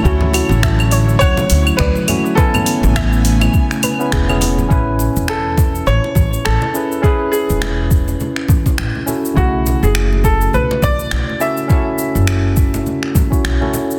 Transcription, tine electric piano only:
X:1
M:4/4
L:1/16
Q:"Swing 16ths" 1/4=103
K:A
V:1 name="Tine electric piano"
[A,CEF]12- [A,CEF]2 [A,CEF]2 | [B,CEg]8- [B,CEg]3 [B,CEB]2 [B,CEG]3 | [CEBg]12- [CEBg]2 [CEGB]2 | [CEGB]12- [CEGB]2 [CEFA]2 |
[C,A,EF]12- [C,A,EF]2 [CEFA]2 | [CEFA]8- [CEFA]3 [CEFc]2 [CEFA]3 |]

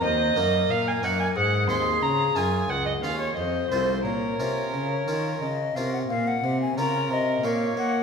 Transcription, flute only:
X:1
M:3/4
L:1/16
Q:1/4=90
K:Bbm
V:1 name="Flute"
c2 B6 A4- | A6 z2 c4 | d4 d4 e2 f g | f g2 a b2 e2 f2 g2 |]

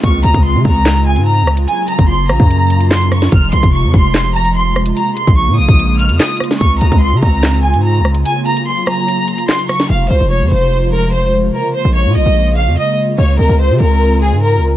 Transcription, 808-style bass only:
X:1
M:4/4
L:1/16
Q:1/4=146
K:Fphr
V:1 name="808-style bass" clef=bass
D,,2 D,, D,,2 D, D,,4- D,, A,,2- A,,/2 D,,2- D,,/2 | z3 G,,,3 B,,, G,,8- G,, | F,,,2 C,, F,,,2 F,, F,,,8- F,,,2 | z3 B,,,2 B,, B,,, B,,,4 F,, z4 |
D,,2 D,, D,,2 D, D,,4- D,, A,,2- A,,/2 D,,2- D,,/2 | z16 | F,,,2 C,, F,,,2 F,, F,,,8- F,,,2 | z3 B,,,2 B,, B,,, B,,,4 F,, z4 |
D,,2 D,, D,,2 D, D,,4- D,, A,,2- A,,/2 D,,2- D,,/2 |]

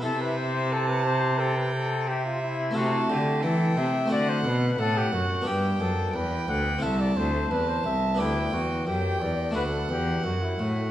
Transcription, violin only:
X:1
M:4/4
L:1/8
Q:1/4=88
K:C
V:1 name="Violin"
e2 a2 g2 e2 | [K:G] a2 g2 f2 f2 | g2 g2 a2 a2 | g2 g2 f4 |]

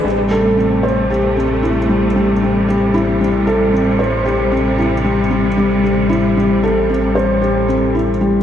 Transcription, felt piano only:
X:1
M:4/4
L:1/8
Q:1/4=114
K:Am
V:1 name="Felt piano"
G, A C c G C E G, | G, G, G E G, A C c | G C E G, G, G, G E | G, A C c G C E G, |]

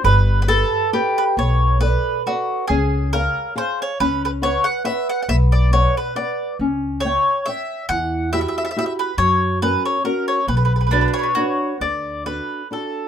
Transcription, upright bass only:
X:1
M:3/4
L:1/8
Q:"Swing" 1/4=138
K:G
V:1 name="Upright bass" clef=bass
G,,,4 z2 | [K:Bm] B,,,4 z2 | C,,4 z2 | C,,4 z2 |
B,,,4 z2 | C,,4 z2 | E,,4 z2 | F,,4 z2 |
B,,,4 z2 | [K:D] D,,4 z2 |]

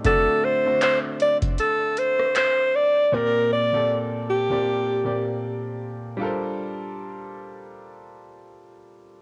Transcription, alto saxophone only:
X:1
M:4/4
L:1/8
Q:"Swing 16ths" 1/4=78
K:Bb
V:1 name="Alto saxophone"
A c c d A c c d | B d z G3 z2 | z8 |]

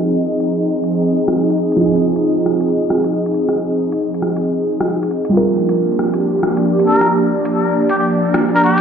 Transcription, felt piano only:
X:1
M:4/4
L:1/8
Q:"Swing 16ths" 1/4=136
K:Fdor
V:1 name="Felt piano"
[F,EA]8 | [F,EA]8- | [F,EA]8 | [G,FB]8- |
[G,FB]8 |]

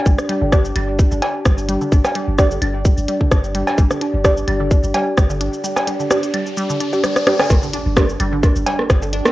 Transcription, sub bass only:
X:1
M:4/4
L:1/16
Q:"Swing 16ths" 1/4=129
K:Cdor
V:1 name="Sub bass" clef=bass
G,,, z2 G,,,3 G,,,3 G,,, z2 G,,,3 z | G,,, z2 G,,,3 G,,,3 G,,, z2 G,,,3 z | G,,, z2 G,,,3 G,,,3 G,,, z2 G,,,3 z | z16 |
G,,, z2 G,,,3 G,,,3 G,,, z2 G,,,3 z |]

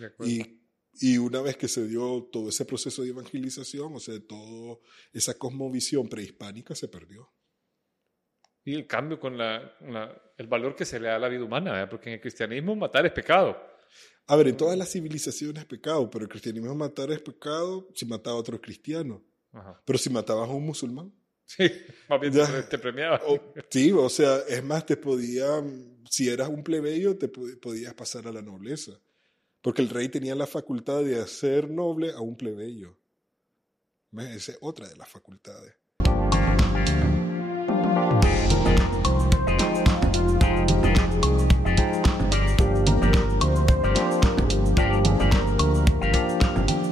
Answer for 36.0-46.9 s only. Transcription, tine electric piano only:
X:1
M:4/4
L:1/8
Q:"Swing 16ths" 1/4=110
K:Fdor
V:1 name="Tine electric piano"
[F,B,DG]4- [F,B,DG] z [F,B,DG] [F,B,DG] | [A,Eg]4- [A,Eg] [F,A,Eg]3 | [F,A,Eg]4- [F,A,Eg] [F,A,Eg]2 z | [F,B,DG]4- [F,B,DG] [F,B,DG]3 |
[F,B,DG]4- [F,B,DG] [F,B,DG]3 |]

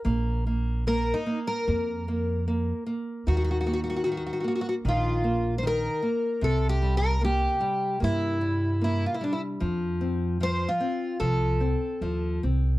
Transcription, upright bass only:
X:1
M:4/4
L:1/8
Q:1/4=75
K:Fphr
V:1 name="Upright bass" clef=bass
B,,,4 F,,4 | E,,4 B,,,4 | C,,4 =G,,4 | F,,4 C,,2 E,, C,, |]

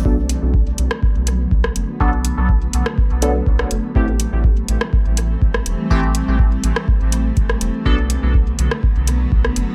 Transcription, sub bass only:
X:1
M:4/4
L:1/16
Q:1/4=123
K:Bphr
V:1 name="Sub bass" clef=bass
z3 B,,,3 B,,, z2 B,,,3 B,,, z F,,, z | B,,,3 B,,,3 B,,, z2 B,,,3 B,,, z F,,, z | A,,,3 A,,,3 A,,, z2 A,,,3 A,,, z E,,, z | A,,,3 A,,,3 A,,, z2 A,,,3 A,,, z E,,, z |
B,,,3 B,,,3 B,,, z2 B,,,3 B,,, z F,,, z |]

